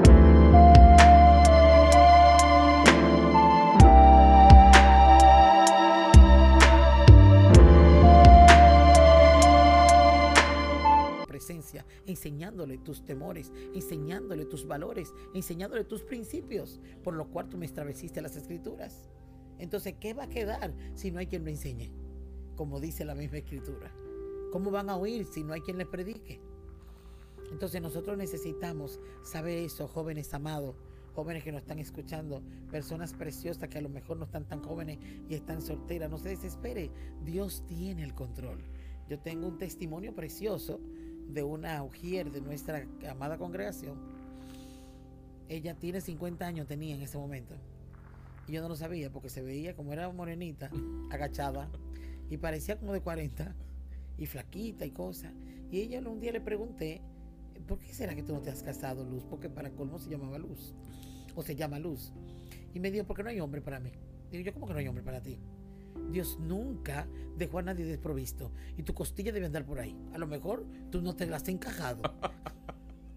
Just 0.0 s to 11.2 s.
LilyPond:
<<
  \new Staff \with { instrumentName = "Soft synth lead" } { \time 4/4 \key d \minor \tempo 4 = 64 r8 f''4 e''8 f''4 r8 a''8 | g''2. r4 | r8 f''4 e''8 f''4 r8 a''8 | }
  \new Staff \with { instrumentName = "String section" } { \time 4/4 \key d \minor << { <d' c'''>1 | <e' bes''>1 | <d' c'''>1 | } \\ { d''1 | d''2 d''2~ | d''1 | } >> }
  \new Staff \with { instrumentName = "Grand piano" } { \time 4/4 \key d \minor <cis' g'>16 r2. r8. | r1 | r1 | }
  \new Staff \with { instrumentName = "Grand piano" } { \time 4/4 \key d \minor <e f a c'>2. <e f a c' e'>4 | <g bes d' e'>1 | <e f a c'>1 | }
  \new Staff \with { instrumentName = "808-style bass" } { \clef bass \time 4/4 \key d \minor d,8 d,16 d,2. r16 | c,8. c,4 r8. c,4 g,8 | d,8 d,16 d,2. r16 | }
  \new DrumStaff \with { instrumentName = "Drums" } \drummode { \time 4/4 <hh bd>8. bd16 <hc hh>8 hh8 hh8 hh8 <hc hh>4 | <hh bd>8. bd16 <hc hh>8 hh8 hh8 <hh bd>8 <hc hh>8 bd8 | <hh bd>8. bd16 <hc hh>8 hh8 hh8 hh8 <hc hh>4 | }
>>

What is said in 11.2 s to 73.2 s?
presencia, enseñándole tus temores, enseñándole tus valores, enseñándole tus principios, por lo cual tú me estableciste las escrituras. Entonces, ¿qué va a quedar si no hay quien lo enseñe? Como dice la misma escritura. ¿Cómo van a oír si no hay quien les predique? Entonces nosotros necesitamos saber eso, jóvenes amados, jóvenes que nos están escuchando, personas preciosas que a lo mejor no están tan jóvenes y están solteras. No se desespere, Dios tiene el control. Yo tengo un testimonio precioso de una ujier de nuestra amada congregación. Ella tiene 50 años, tenía en ese momento. Y yo no lo sabía porque se veía como era morenita, agachada, y parecía como de 40, y flaquita y cosas. Y ella un día le pregunté, ¿por qué será que tú no te has casado, Luz? Porque para colmo se llamaba Luz. O se llama Luz. Y me dijo, porque no hay hombre para mí. Digo, yo, ¿cómo que no hay hombre para ti? Dios nunca dejó a nadie desprovisto. Y tu costilla debe andar por ahí. A lo mejor tú no te las has encajado.